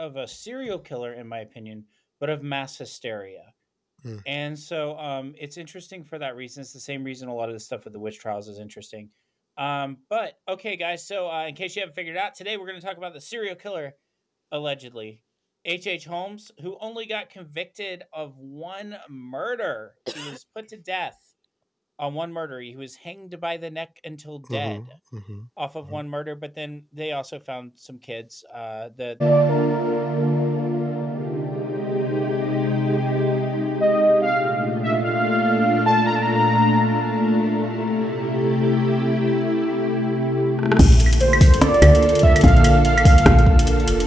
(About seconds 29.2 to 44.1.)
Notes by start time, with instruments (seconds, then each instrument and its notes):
Already playing: string machine D3 A#3 F4 A5
29.29 soft synth lead D5
29.49 soft synth lead A#4
30.93 string machine C3 G#3 D#4 G4
33.81 soft synth lead D#5
34.22 string machine A#2 A3 D4 F4, soft synth lead F5
34.83 soft synth lead E5
35.04 soft synth lead F5
35.86 soft synth lead A5
36.07 soft synth lead A#5
36.16 soft synth lead A5
36.22 soft synth lead A#5
37.50 string machine C3 E4 G4
40.59 cross-stick
40.63 cross-stick
40.66 cross-stick
40.72 cross-stick
40.77 fm bass A#1, string machine D3 A#3 F4 A4, kick, cross-stick, closed hi-hat, crash
40.92 closed hi-hat
41.00 closed hi-hat
41.06 claves
41.13 closed hi-hat
41.20 soft synth lead C5, closed hi-hat
41.33 closed hi-hat, claves
41.41 kick, open hi-hat
41.54 closed hi-hat
41.61 soft synth lead D5, cross-stick, closed hi-hat
41.74 closed hi-hat
41.82 fm bass D2, closed hi-hat, claves
41.95 closed hi-hat
42.03 closed hi-hat
42.09 closed hi-hat
42.15 closed hi-hat
42.19 soft synth lead E5, kick, closed hi-hat
42.36 closed hi-hat, claves
42.41 fm bass A#1, kick, closed hi-hat
42.44 soft synth lead F5, closed hi-hat
42.48 closed hi-hat
42.56 closed hi-hat
42.64 closed hi-hat, claves
42.85 soft synth lead F5, closed hi-hat
42.98 closed hi-hat, claves
43.05 kick, open hi-hat
43.18 closed hi-hat
43.26 fm bass A#1, kick, cross-stick, closed hi-hat
43.39 closed hi-hat
43.46 kick
43.59 closed hi-hat
43.67 closed hi-hat
43.80 closed hi-hat
43.87 fm bass F1, closed hi-hat
44.00 closed hi-hat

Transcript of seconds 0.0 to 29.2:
of a serial killer, in my opinion, but of mass hysteria. Hmm. And so um, it's interesting for that reason. It's the same reason a lot of the stuff with the witch trials is interesting. Um, but okay, guys. So uh, in case you haven't figured out, today we're going to talk about the serial killer, allegedly, H.H. H. Holmes, who only got convicted of one murder. He was put to death on one murder. He was hanged by the neck until mm-hmm, dead mm-hmm, mm-hmm, off of mm-hmm. one murder. But then they also found some kids, uh, the